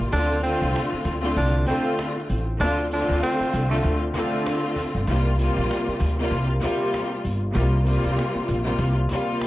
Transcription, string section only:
0.13 D3 A3 C4 F4
0.41 D3 A3 C4 F4
1.21 D3 A3 C4 F4
1.65 D3 A3 C4 F4
2.60 D3 A3 C4 F4
2.92 D3 A3 C4 F4
3.70 D3 A3 C4 F4
4.13 D3 A3 C4 F4
5.08 C3 G3 A#3 F4
5.37 C3 G3 A#3 F4
6.18 C3 G3 A#3 F4
6.60 C3 G3 A#3 F4
7.53 C3 G3 A#3 F4
7.84 C3 G3 A#3 F4
8.63 C3 G3 A#3 F4
9.10 C3 G3 A#3 F4

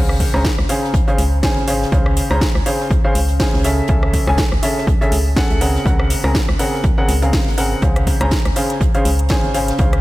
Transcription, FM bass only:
Already playing: C#2
0.34 C#2
0.59 C#2
0.94 C#2
1.18 C#2
1.57 G#1
1.92 C#2
2.31 C#2
2.55 C#2
2.91 C#2
3.15 C#2
3.54 C#2
3.89 C#2
4.27 C#2
4.52 C#2
4.87 C#2
5.12 C#2
5.50 C#2
5.86 C#2
6.24 C#2
6.49 C#2
6.84 C#2
7.09 C#2
7.47 G#1
7.82 C#2
8.21 C#2
8.45 C#2
8.81 C#2
9.05 C#2
9.44 G#1
9.79 C#2

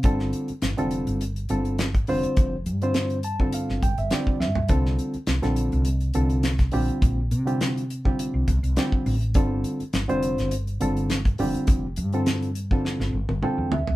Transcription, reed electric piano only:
0.04 D3 G3 C4 F4 A4
0.77 D3 G3 C4 F4 A4
1.50 D3 G3 C4 F4 A4
2.08 D3 G3 C4 F4 C5
2.82 D3 G3 C4 F4 C5
3.24 A5
3.40 D3 G3 C4 F4 A4
3.54 F5
3.83 G5
3.98 E5
4.11 D3 G3 C4 F4 G4 D5
4.40 E5
4.68 D3 G3 C4 F4 A4
5.42 D3 G3 C4 F4 A4
6.15 D3 G3 C4 F4 A4
6.72 D3 G3 C4 F4 G4
7.45 D3 G3 C4 F4 G4
8.05 D3 G3 C4 F4 G4
8.77 D3 G3 C4 F4 G4
9.35 D3 G3 C4 F4 A4
10.08 D3 G3 C4 F4 C5
10.80 D3 G3 C4 F4 A4
11.39 D3 G3 C4 F4 G4
12.13 D3 G3 C4 F4 A4
12.72 D3 G3 C4 F4 A4
13.42 D3 G3 C4 F4 A4 G5
13.73 E5

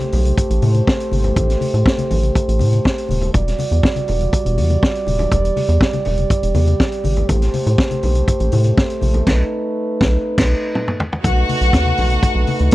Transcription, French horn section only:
Already playing: A3 G4 C5
3.33 G3 F#4 D5
5.31 G4
7.28 A3 C5
9.26 D#4 B4
11.24 A3 D#4 B4

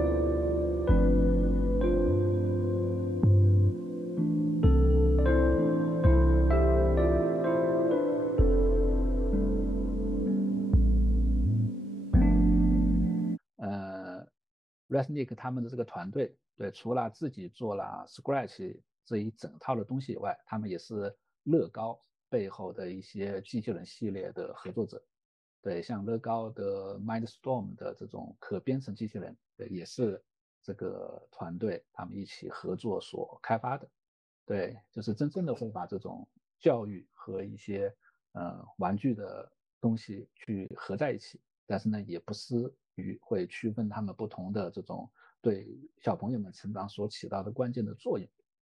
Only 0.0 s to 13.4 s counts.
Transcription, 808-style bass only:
Already playing: D2
0.89 G1
2.06 G2
3.23 G2
4.64 C2
6.05 C2
8.39 F1
10.73 A1
11.44 A2
12.14 G1

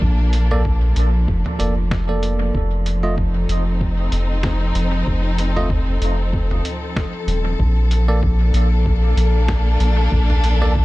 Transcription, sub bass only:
0.02 A#1
0.96 A#1
1.28 F1
1.59 F1
2.54 F1
3.48 F1
4.12 F1
4.75 F1
5.07 F1
6.01 F1
7.27 D#1
7.59 A#1
8.53 A#1
9.17 A#1
9.80 A#1
10.12 A#1

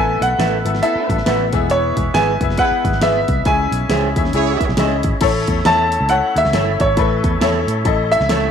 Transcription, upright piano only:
Already playing: A2 B3 E4 A4 E5
0.38 B3 E4 A4 E5
0.65 B3 E4 A4 E5
0.82 B3 E4 A4 E5
1.26 B3 E4 A4 F#5
1.53 E3 B3 E4 G#4 E5
2.14 B3 E4 G#4 E5
2.41 B3 E4 G#4 E5
2.58 B3 E4 G#4 E5
3.01 B3 E4 G#4 E5
3.45 C#3 C#4 E4 G#4 E5
3.89 C#4 E4 G#4 E5
4.16 C#4 E4 G#4 E5
4.33 C#4 E4 G#4 E5
4.77 C#4 E4 G#4 D#5
5.21 A2 E4 A4 C#5
5.65 E4 A4 C#5
6.09 E4 A4 C#5
6.53 E4 A4 C#5
6.97 A2 E4 A4 B4
7.41 E4 A4 C#5
7.85 E4 A4 D#5
8.29 E4 A4 C#5

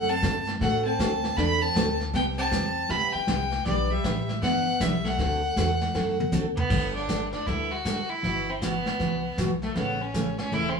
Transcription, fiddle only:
Already playing: F#5
0.10 A5
0.61 F#5
0.85 A5
1.37 B5
1.62 A5
2.15 G5
2.38 A5
2.90 B5
3.13 G5
3.66 D5
3.91 E5
4.42 F#5
4.81 E5
5.07 F#5
6.56 B3
6.95 D4
7.33 D4
7.47 E4
7.72 F#4
8.09 E4
8.49 C4
8.63 B3
9.63 A3
9.76 B3
10.01 C#4
10.39 C#4
10.54 E4
10.69 C4
10.77 C#4

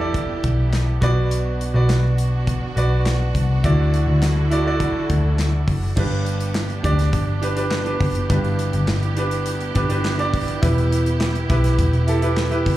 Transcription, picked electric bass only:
Already playing: E2
0.44 B1
1.02 B1
1.74 B1
2.77 B1
3.35 C2
3.64 D2
4.07 D2
5.10 D2
5.68 F#1
5.97 G1
6.84 D2
7.13 G1
8.00 F#1
8.30 G1
8.74 G1
8.88 G1
9.76 G1
10.63 E1
11.50 B1
11.79 E1
12.66 F#1

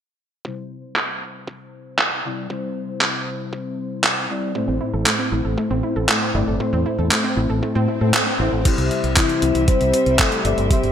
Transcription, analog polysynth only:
0.45 C3 G3 C4 E4 C5
2.24 C3 G3 C4 E4 D5
2.50 C3 G3 C4 E4 C5
4.30 G3 C4 E4 D5
4.55 A2 A3 C4 E4 C5
6.35 A2 A3 C4 E4 D5
6.60 A2 A3 C4 E4 C5
8.01 A2 A3 C4 E4 C5
8.40 A3 C4 E4 C5
8.65 C3 G3 C4 E4 C5
10.45 C3 G3 C4 E4 D5
10.70 C3 G3 C4 C5 E5

